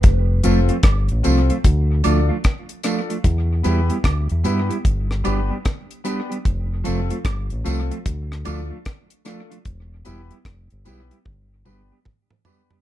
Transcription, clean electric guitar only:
X:1
M:4/4
L:1/16
Q:"Swing 16ths" 1/4=75
K:Flyd
V:1 name="Clean electric guitar"
z2 [F,A,CF] [F,A,CF] z2 [F,A,CF] [F,A,CF] z2 [F,A,DF] [F,A,DF] z2 [F,A,DF] [F,A,DF] | z2 [G,B,EG] [G,B,EG] z2 [G,B,EG] [G,B,EG] z2 [G,B,DG] [G,B,DG] z2 [G,B,DG] [G,B,DG] | z2 [F,A,CF] [F,A,CF] z2 [F,A,CF] [F,A,CF] z2 [F,A,DF] [F,A,DF] z2 [F,A,DF] [F,A,DF] | z2 [G,B,EG] [G,B,EG] z2 [G,B,EG] [G,B,EG] z2 [G,B,DG] [G,B,DG] z2 [G,B,DG] [G,B,DG] |]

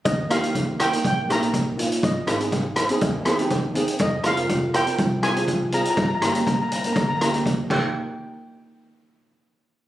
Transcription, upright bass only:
X:1
M:4/4
L:1/8
Q:1/4=122
K:Eb
V:1 name="Upright bass" clef=bass
E,, E,,3 B,,,4 | A,,, A,,,3 E,,4 | F,,, F,,,3 C,,4 | G,,, G,,,3 D,,3 E,, |
z8 |]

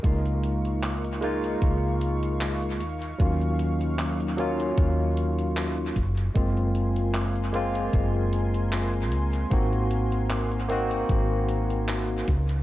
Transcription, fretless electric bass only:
X:1
M:4/4
L:1/8
Q:"Swing 16ths" 1/4=76
K:Gblyd
V:1 name="Fretless electric bass" clef=bass
D,,4 D,,3 E,, | E,,4 E,,3 G,,, | G,,,4 G,,,3 D,, | A,,,4 A,,,3 D,, |]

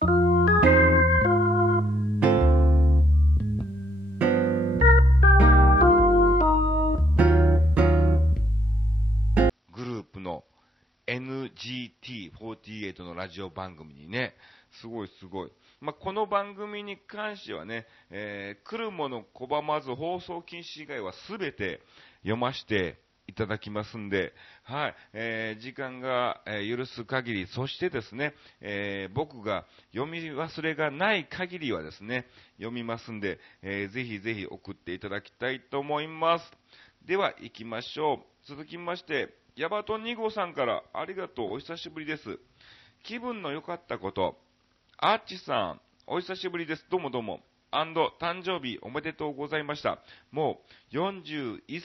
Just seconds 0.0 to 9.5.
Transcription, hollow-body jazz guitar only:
X:1
M:4/4
L:1/8
Q:"Swing" 1/4=101
K:Fm
V:1 name="Hollow-body jazz guitar"
z2 [F,CEA] z4 [=D,CF=A]- | [=D,CF=A]2 z4 [F,=B,=D]2 | z2 [G,B,E]3 z3 | [E,_G,DF] z [E,G,DF] z4 [A,CF] |]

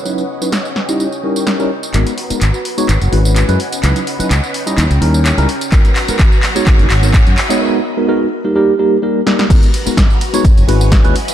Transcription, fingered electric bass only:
X:1
M:4/4
L:1/16
Q:"Swing 16ths" 1/4=127
K:G#m
V:1 name="Fingered electric bass" clef=bass
z16 | G,,, z3 G,,, z3 G,,, F,,, G,,,2 z F,, z2 | C,, z3 C,, z3 D,, C,, D,,2 z C,, z2 | G,,, z3 G,,, z3 G,,, F,,, G,,,2 z F,, z2 |
z16 | G,,, z3 G,,, z3 G,,, F,,, G,,,2 z D,, z2 |]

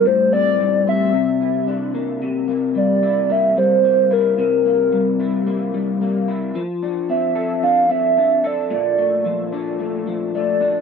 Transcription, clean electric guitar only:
X:1
M:4/4
L:1/8
Q:"Swing 16ths" 1/4=111
K:Cmix
V:1 name="Clean electric guitar"
A,, C G, C C, E D B, | C, B, G, E B, G, B, E | C, B, G, E B, G, B, E | F, D C A D C D A |
B,, A, F, D A, F, A, D |]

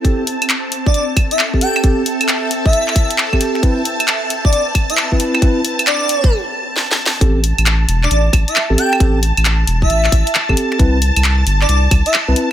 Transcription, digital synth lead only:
X:1
M:4/4
L:1/16
Q:"Swing 16ths" 1/4=134
K:Am
V:1 name="Digital synth lead"
z6 z d d z2 e z2 g z | z6 z e4 z4 z | z6 z d d z2 e z4 | z4 d4 z8 |
z6 z d d z2 e z2 g z | z6 z e4 z4 z | z6 z d d z2 e z4 |]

